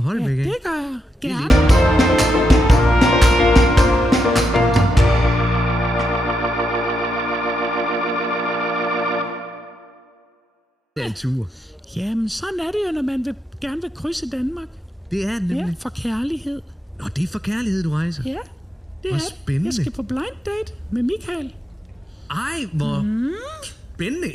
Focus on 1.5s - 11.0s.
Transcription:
Already playing: tonewheel organ F3 A#3 C4 D#4 A#4, horn section D#4 A#4 D5
1.50 fingered electric bass D#2, kick, snare, tambourine
1.69 fingered electric bass F2, tonewheel organ F3 A3 C4 D#4 A4, grand piano C4 D#4 F4 A4 C5, horn section D#4 A4 C5, kick, ride, tambourine
1.99 horn section D#4 A4 C5, snare, ride, tambourine
2.09 grand piano C4 D#4 F4 A4 C5
2.19 fingered electric bass A1, clap, ride, tambourine
2.34 grand piano C4 D#4 F4 A4 C5
2.50 kick, snare, ride, tambourine
2.69 fingered electric bass A#1, grand piano A#2 A#3 D4 F4 A#4 D5, tonewheel organ A#3 D4 F4, horn section D4 F4 A#4, kick, ride, tambourine
3.01 snare, ride, tambourine
3.12 grand piano A#3 D4 F4 A#4 C5
3.22 fingered electric bass A1, kick, clap, ride, tambourine
3.39 grand piano A#3 D4 F4 A#4 F5
3.55 kick, snare, ride, tambourine
3.77 fingered electric bass G1, grand piano A#3 D4 F4 A#4 C5, kick, clap, ride, tambourine
4.12 snare, ride, tambourine
4.24 grand piano A#3 D4 F4 A#4 D5
4.36 fingered electric bass A1, snare, clap, tambourine
4.53 grand piano A#3 D4 F4 A#4 F5, mid tom
4.74 floor tom, tambourine
4.95 grand piano A#1 D4 F4 A#4, fingered electric bass A#1, tonewheel organ A#3 D4 F4 D5, kick, clap, crash
4.99 grand piano D5
5.99 cross-stick

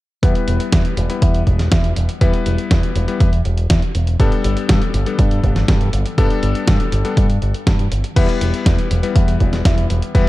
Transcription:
0.23 picked electric bass E2, electric grand piano G3 B3 E4 B4, kick, closed hi-hat
0.35 closed hi-hat
0.48 picked electric bass E1, closed hi-hat
0.60 closed hi-hat
0.72 picked electric bass E2, kick, snare, closed hi-hat
0.85 closed hi-hat
0.97 picked electric bass E1, closed hi-hat
1.10 electric grand piano G3 B3 E4 B4, closed hi-hat
1.22 picked electric bass E2, kick, closed hi-hat
1.34 closed hi-hat
1.47 picked electric bass E1, kick, closed hi-hat
1.59 snare, closed hi-hat
1.72 picked electric bass E2, kick, snare, closed hi-hat
1.84 closed hi-hat
1.96 picked electric bass E1, closed hi-hat
2.09 closed hi-hat
2.21 picked electric bass E2, electric grand piano G3 B3 E4 B4, kick, closed hi-hat
2.34 closed hi-hat
2.46 picked electric bass E1, closed hi-hat
2.58 closed hi-hat
2.71 picked electric bass E2, kick, snare, closed hi-hat
2.83 closed hi-hat
2.96 picked electric bass E1, closed hi-hat
3.08 electric grand piano G3 B3 E4 B4, closed hi-hat
3.20 picked electric bass E2, kick, closed hi-hat
3.33 closed hi-hat
3.45 picked electric bass E1, closed hi-hat
3.57 closed hi-hat
3.70 picked electric bass E2, kick, snare, closed hi-hat
3.82 closed hi-hat
3.95 picked electric bass E1, closed hi-hat
4.07 closed hi-hat
4.20 picked electric bass G2, electric grand piano G3 B3 D4 A4, kick, closed hi-hat
4.32 closed hi-hat
4.44 picked electric bass G1, closed hi-hat
4.57 closed hi-hat
4.69 picked electric bass G2, kick, snare, closed hi-hat
4.82 closed hi-hat
4.94 picked electric bass G1, closed hi-hat
5.06 electric grand piano G3 B3 D4 A4, closed hi-hat
5.19 picked electric bass G2, kick, closed hi-hat
5.31 closed hi-hat
5.44 picked electric bass G1, kick, closed hi-hat
5.56 snare, closed hi-hat
5.68 picked electric bass G2, kick, snare, closed hi-hat
5.81 closed hi-hat
5.93 picked electric bass G1, closed hi-hat
6.06 closed hi-hat
6.18 picked electric bass G2, electric grand piano G3 B3 D4 A4, kick, closed hi-hat
6.30 closed hi-hat
6.43 picked electric bass G1, closed hi-hat
6.55 closed hi-hat
6.68 picked electric bass G2, kick, snare, closed hi-hat
6.80 closed hi-hat
6.92 picked electric bass G1, closed hi-hat
7.05 electric grand piano G3 B3 D4 A4, closed hi-hat
7.17 picked electric bass G2, kick, closed hi-hat
7.30 closed hi-hat
7.42 picked electric bass G1, closed hi-hat
7.54 closed hi-hat
7.67 picked electric bass G2, kick, snare, closed hi-hat
7.79 closed hi-hat
7.92 picked electric bass G1, closed hi-hat
8.04 closed hi-hat
8.16 picked electric bass E2, electric grand piano G3 B3 E4 B4, kick, closed hi-hat, crash
8.29 closed hi-hat
8.41 picked electric bass E1, closed hi-hat
8.54 closed hi-hat
8.66 picked electric bass E2, kick, snare, closed hi-hat
8.79 closed hi-hat
8.91 picked electric bass E1, closed hi-hat
9.03 electric grand piano G3 B3 E4 B4, closed hi-hat
9.16 picked electric bass E2, kick, closed hi-hat
9.28 closed hi-hat
9.40 picked electric bass E1, kick, closed hi-hat
9.53 snare, closed hi-hat
9.65 picked electric bass E2, kick, snare, closed hi-hat
9.78 closed hi-hat
9.90 picked electric bass E1, closed hi-hat
10.02 closed hi-hat
10.15 picked electric bass E2, electric grand piano G3 B3 E4 B4, kick, closed hi-hat

